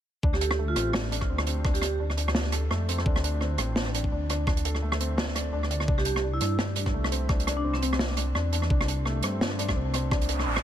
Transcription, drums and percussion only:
0.23 kick loud
0.34 cross-stick soft
0.41 closed hi-hat medium
0.51 cross-stick medium
0.76 cross-stick medium
0.76 closed hi-hat medium
0.93 cross-stick medium
0.93 snare loud
1.12 closed hi-hat medium
1.21 kick medium
1.21 cross-stick soft
1.38 cross-stick medium
1.47 closed hi-hat medium
1.65 kick loud
1.65 cross-stick medium
1.75 closed hi-hat medium
1.82 cross-stick medium
1.82 closed hi-hat medium
2.10 cross-stick soft
2.17 closed hi-hat medium
2.28 cross-stick medium
2.35 snare loud
2.52 cross-stick medium
2.52 closed hi-hat medium
2.71 cross-stick medium
2.89 closed hi-hat medium
2.98 cross-stick medium
3.06 kick loud
3.16 cross-stick medium
3.24 closed hi-hat medium
3.41 cross-stick soft
3.58 cross-stick medium
3.58 closed hi-hat medium
3.76 snare loud
3.86 cross-stick medium
3.94 closed hi-hat medium
4.04 kick medium
4.30 cross-stick medium
4.30 closed hi-hat medium
4.47 kick loud
4.47 cross-stick medium
4.57 closed hi-hat medium
4.65 closed hi-hat medium
4.75 cross-stick soft
4.92 cross-stick medium
5.00 closed hi-hat medium
5.18 cross-stick soft
5.18 snare loud
5.36 cross-stick medium
5.36 closed hi-hat medium
5.63 cross-stick soft
5.71 closed hi-hat medium
5.80 cross-stick medium
5.88 kick loud
5.98 cross-stick soft
6.05 closed hi-hat medium
6.16 cross-stick medium
6.41 cross-stick soft
6.41 closed hi-hat medium
6.59 cross-stick medium
6.59 snare loud
6.76 closed hi-hat medium
6.86 kick medium
6.86 cross-stick soft
7.04 cross-stick medium
7.12 closed hi-hat medium
7.29 kick loud
7.29 cross-stick medium
7.40 closed hi-hat soft
7.47 cross-stick medium
7.47 closed hi-hat medium
7.74 cross-stick soft
7.82 closed hi-hat medium
7.93 cross-stick medium
7.99 snare loud
8.17 cross-stick medium
8.17 closed hi-hat medium
8.35 cross-stick medium
8.53 closed hi-hat medium
8.62 cross-stick medium
8.70 kick loud
8.81 cross-stick medium
8.88 closed hi-hat medium
9.05 cross-stick medium
9.23 cross-stick medium
9.23 closed hi-hat medium
9.41 snare loud
9.51 cross-stick soft
9.59 closed hi-hat medium
9.69 kick medium
9.69 cross-stick medium
9.94 cross-stick soft
9.94 closed hi-hat medium
10.11 kick loud
10.11 cross-stick medium
10.21 closed hi-hat medium
10.29 closed hi-hat medium
10.39 cross-stick medium
10.56 cross-stick medium

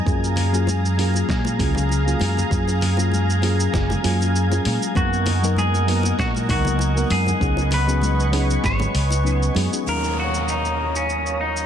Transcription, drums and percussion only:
0.06 kick loud
0.06 shaker medium
0.24 shaker soft
0.36 open hi-hat medium
0.36 high bongo soft
0.36 low conga medium
0.54 shaker medium
0.67 high bongo medium
0.67 high conga medium
0.67 shaker medium
0.85 shaker soft
0.99 open hi-hat medium
1.14 high bongo medium
1.14 shaker medium
1.29 kick loud
1.29 snare medium
1.29 shaker medium
1.44 high bongo medium
1.44 high conga medium
1.44 shaker soft
1.59 kick loud
1.59 open hi-hat medium
1.75 low conga medium
1.75 shaker medium
1.89 high bongo soft
1.89 shaker medium
2.08 shaker soft
2.20 open hi-hat medium
2.20 high bongo medium
2.20 high conga medium
2.37 low conga medium
2.37 shaker medium
2.51 kick loud
2.51 shaker medium
2.68 high bongo soft
2.68 shaker soft
2.81 open hi-hat medium
2.81 low conga medium
2.97 high bongo medium
2.97 shaker medium
3.12 high conga medium
3.12 shaker medium
3.30 shaker soft
3.42 open hi-hat medium
3.42 high bongo soft
3.60 shaker medium
3.74 kick loud
3.74 snare medium
3.74 high bongo medium
3.74 shaker soft
3.90 high conga medium
3.90 low conga medium
3.90 shaker soft
4.04 open hi-hat medium
4.21 high bongo medium
4.21 shaker medium
4.36 shaker medium
4.52 high bongo medium
4.52 shaker soft
4.65 open hi-hat medium
4.65 high conga medium
4.82 shaker medium
4.95 kick loud
4.95 high bongo medium
4.95 shaker medium
5.13 shaker soft
5.26 open hi-hat loud
5.26 high bongo medium
5.26 low conga medium
5.44 shaker medium
5.56 high conga medium
5.56 shaker medium
5.74 high bongo medium
5.74 shaker soft
5.88 open hi-hat medium
6.03 high bongo medium
6.03 shaker medium
6.19 kick loud
6.19 snare medium
6.19 shaker medium
6.35 high conga medium
6.35 shaker soft
6.49 kick loud
6.49 open hi-hat medium
6.49 high bongo medium
6.65 low conga medium
6.65 shaker medium
6.79 high bongo medium
6.79 shaker medium
6.97 shaker soft
7.10 open hi-hat medium
7.10 high conga medium
7.26 high bongo medium
7.26 low conga medium
7.26 shaker medium
7.41 kick loud
7.41 shaker medium
7.57 high bongo medium
7.57 shaker soft
7.71 open hi-hat medium
7.71 low conga medium
7.89 shaker medium
8.01 high bongo medium
8.01 high conga loud
8.01 shaker medium
8.20 shaker soft
8.33 open hi-hat medium
8.33 high bongo medium
8.50 shaker medium
8.64 kick loud
8.64 snare medium
8.64 shaker medium
8.79 high bongo medium
8.79 high conga medium
8.79 low conga loud
8.79 shaker soft
8.95 open hi-hat medium
9.10 high bongo medium
9.10 shaker medium
9.26 shaker medium
9.43 shaker soft
9.55 open hi-hat loud
9.55 high bongo soft
9.55 high conga medium
9.73 shaker medium
9.87 shaker soft
10.04 shaker soft
10.34 shaker medium
10.48 shaker soft
10.65 shaker soft
10.96 shaker medium
11.09 shaker soft
11.26 shaker soft
11.57 shaker medium

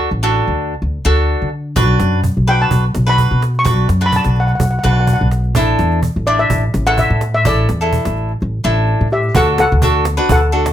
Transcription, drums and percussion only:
1.76 cajon bass medium
2.00 cajon slap medium
2.12 cajon slap soft
2.24 cajon bass medium
2.47 cajon slap soft
2.59 cajon slap soft
2.71 cajon bass medium
2.95 cajon slap medium
3.18 cajon bass medium
3.42 cajon slap medium
3.54 cajon slap soft
3.65 cajon bass loud
3.89 cajon slap medium
4.01 cajon slap soft
4.12 cajon bass medium
4.24 cajon slap medium
4.35 cajon slap soft
4.48 cajon slap soft
4.60 cajon bass medium
4.83 cajon slap medium
5.07 cajon bass medium
5.31 cajon slap medium
5.44 cajon slap soft
5.55 cajon bass loud
5.79 cajon slap medium
5.92 cajon slap soft
6.03 cajon bass medium
6.26 cajon slap soft
6.39 cajon slap soft
6.50 cajon bass medium
6.74 cajon slap medium
6.97 cajon bass medium
7.21 cajon slap medium
7.34 cajon slap soft
7.45 cajon bass loud
7.69 cajon slap medium
7.93 cajon bass medium
8.05 cajon slap medium
8.17 cajon slap soft
8.29 cajon slap soft
8.41 cajon slap soft
8.64 cajon slap soft
8.77 cajon slap soft
8.87 cajon slap soft
9.10 cajon slap soft
9.23 cajon slap soft
9.35 cajon bass loud
9.58 cajon slap medium
9.82 cajon bass medium
10.05 cajon slap medium
10.29 cajon bass loud
10.53 cajon slap soft
10.66 cajon slap medium

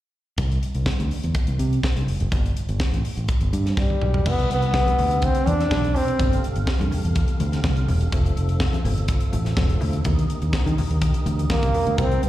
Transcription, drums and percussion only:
0.38 kick loud
0.38 closed hi-hat medium
0.51 closed hi-hat soft
0.63 closed hi-hat medium
0.75 closed hi-hat soft
0.86 kick loud
0.86 snare loud
1.00 closed hi-hat soft
1.11 open hi-hat medium
1.23 closed hi-hat soft
1.35 kick loud
1.35 closed hi-hat medium
1.47 closed hi-hat soft
1.59 closed hi-hat medium
1.73 closed hi-hat soft
1.83 kick loud
1.83 snare loud
1.97 closed hi-hat soft
2.08 open hi-hat medium
2.20 closed hi-hat soft
2.32 kick loud
2.32 closed hi-hat medium
2.46 closed hi-hat soft
2.57 closed hi-hat medium
2.69 closed hi-hat soft
2.80 kick loud
2.80 snare loud
2.94 closed hi-hat soft
3.05 open hi-hat medium
3.17 closed hi-hat soft
3.28 kick loud
3.28 closed hi-hat medium
3.41 closed hi-hat soft
3.53 closed hi-hat medium
3.66 snare soft
3.66 closed hi-hat soft
3.77 kick loud
3.77 snare medium
3.90 high tom medium
4.02 mid tom medium
4.14 floor tom medium
4.26 kick loud
4.26 crash loud
4.26 low conga medium
4.39 closed hi-hat soft
4.39 muted conga soft
4.51 closed hi-hat medium
4.62 closed hi-hat soft
4.74 kick loud
4.74 snare loud
4.87 closed hi-hat soft
4.87 high conga medium
4.99 open hi-hat medium
4.99 low conga medium
5.11 closed hi-hat soft
5.22 kick medium
5.22 closed hi-hat medium
5.22 muted conga soft
5.35 closed hi-hat medium
5.46 closed hi-hat medium
5.46 high conga medium
5.60 snare soft
5.60 closed hi-hat soft
5.60 high conga medium
5.71 kick loud
5.71 snare loud
5.71 muted conga soft
5.71 high conga medium
5.83 closed hi-hat soft
5.83 muted conga soft
5.95 open hi-hat medium
5.95 low conga medium
6.08 closed hi-hat soft
6.19 kick loud
6.19 closed hi-hat medium
6.19 muted conga soft
6.19 low conga medium
6.32 closed hi-hat soft
6.32 muted conga soft
6.44 closed hi-hat medium
6.56 closed hi-hat soft
6.67 kick loud
6.67 snare loud
6.67 muted conga soft
6.79 closed hi-hat soft
6.79 muted conga soft
6.79 high conga medium
6.92 open hi-hat medium
6.92 low conga medium
7.05 closed hi-hat soft
7.15 kick loud
7.15 closed hi-hat medium
7.15 muted conga soft
7.28 closed hi-hat soft
7.40 closed hi-hat medium
7.40 high conga medium
7.52 snare soft
7.52 closed hi-hat soft
7.52 high conga soft
7.64 kick loud
7.64 snare loud
7.64 high conga medium
7.77 closed hi-hat soft
7.88 open hi-hat medium
7.88 low conga medium
8.01 closed hi-hat soft
8.12 kick loud
8.12 closed hi-hat medium
8.12 muted conga soft
8.12 low conga medium
8.25 closed hi-hat soft
8.25 muted conga soft
8.37 closed hi-hat medium
8.49 closed hi-hat soft
8.60 kick loud
8.60 snare loud
8.60 muted conga soft
8.73 closed hi-hat soft
8.73 muted conga soft
8.73 high conga medium
8.85 open hi-hat medium
8.85 low conga medium
8.97 closed hi-hat soft
9.08 kick loud
9.08 closed hi-hat medium
9.08 muted conga soft
9.20 closed hi-hat medium
9.33 closed hi-hat medium
9.33 high conga medium
9.45 snare soft
9.45 closed hi-hat soft
9.45 high conga medium
9.57 kick loud
9.57 snare loud
9.57 muted conga soft
9.57 high conga medium
9.69 closed hi-hat soft
9.69 muted conga soft
9.81 open hi-hat medium
9.81 low conga medium
9.93 closed hi-hat soft
10.05 kick loud
10.05 closed hi-hat medium
10.05 muted conga soft
10.05 low conga medium
10.19 closed hi-hat soft
10.30 closed hi-hat medium
10.42 closed hi-hat soft
10.53 kick loud
10.53 snare loud
10.53 muted conga soft
10.66 closed hi-hat soft
10.66 high conga medium
10.78 open hi-hat medium
10.78 low conga medium
10.91 closed hi-hat soft
11.01 kick loud
11.01 closed hi-hat medium
11.14 closed hi-hat soft
11.14 muted conga soft
11.26 closed hi-hat medium
11.26 high conga medium
11.39 closed hi-hat soft
11.39 high conga medium
11.50 kick loud
11.50 snare loud
11.50 high conga medium
11.63 kick medium
11.63 closed hi-hat soft
11.74 open hi-hat medium
11.74 low conga medium
11.87 closed hi-hat soft
11.98 kick loud
11.98 closed hi-hat medium
11.98 low conga medium
12.12 closed hi-hat soft
12.12 muted conga soft
12.23 closed hi-hat medium

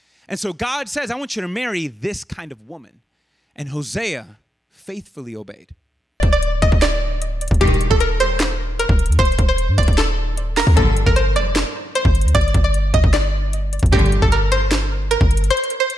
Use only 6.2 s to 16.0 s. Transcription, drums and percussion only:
6.23 kick loud
6.23 closed hi-hat medium
6.43 closed hi-hat medium
6.62 kick loud
6.62 closed hi-hat medium
6.72 kick loud
6.82 snare loud
6.82 clap medium
6.82 closed hi-hat medium
7.22 closed hi-hat medium
7.41 closed hi-hat medium
7.48 kick medium
7.48 closed hi-hat medium
7.54 closed hi-hat medium
7.61 kick loud
7.61 closed hi-hat medium
7.68 closed hi-hat medium
7.74 closed hi-hat soft
7.81 closed hi-hat medium
7.91 kick loud
8.00 closed hi-hat medium
8.20 closed hi-hat medium
8.40 snare loud
8.40 clap medium
8.40 closed hi-hat medium
8.80 closed hi-hat medium
8.89 kick loud
8.99 closed hi-hat medium
9.06 closed hi-hat medium
9.12 closed hi-hat medium
9.19 kick loud
9.19 closed hi-hat medium
9.25 closed hi-hat medium
9.32 closed hi-hat soft
9.39 kick loud
9.39 closed hi-hat medium
9.58 closed hi-hat medium
9.78 kick loud
9.78 closed hi-hat medium
9.83 closed hi-hat medium
9.88 kick loud
9.88 closed hi-hat medium
9.93 closed hi-hat soft
9.98 snare loud
9.98 clap medium
9.98 closed hi-hat medium
10.37 closed hi-hat medium
10.57 snare loud
10.57 clap medium
10.57 open hi-hat medium
10.67 kick medium
10.77 kick loud
10.77 closed hi-hat medium
10.97 closed hi-hat medium
11.06 kick medium
11.16 closed hi-hat medium
11.36 closed hi-hat medium
11.56 snare loud
11.56 clap medium
11.56 closed hi-hat medium
11.95 closed hi-hat medium
12.05 kick loud
12.15 closed hi-hat medium
12.21 closed hi-hat medium
12.28 closed hi-hat medium
12.35 kick loud
12.35 closed hi-hat medium
12.41 closed hi-hat medium
12.48 closed hi-hat soft
12.54 kick loud
12.54 closed hi-hat medium
12.74 closed hi-hat medium
12.94 kick loud
12.94 closed hi-hat medium
13.04 kick loud
13.14 snare loud
13.14 clap medium
13.14 closed hi-hat medium
13.53 closed hi-hat medium
13.73 closed hi-hat medium
13.79 kick medium
13.79 closed hi-hat medium
13.86 closed hi-hat medium
13.92 kick loud
13.92 closed hi-hat medium
13.99 closed hi-hat medium
14.06 closed hi-hat soft
14.12 closed hi-hat medium
14.22 kick loud
14.32 closed hi-hat medium
14.52 closed hi-hat medium
14.71 snare loud
14.71 clap medium
14.71 closed hi-hat medium
15.11 closed hi-hat medium
15.21 kick loud
15.31 closed hi-hat medium
15.37 closed hi-hat medium
15.44 closed hi-hat medium
15.50 closed hi-hat medium
15.57 closed hi-hat medium
15.64 closed hi-hat soft
15.70 closed hi-hat medium
15.90 closed hi-hat medium

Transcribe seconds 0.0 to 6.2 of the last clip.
And so God says, I want you to marry this kind of woman. And Hosea faithfully obeyed.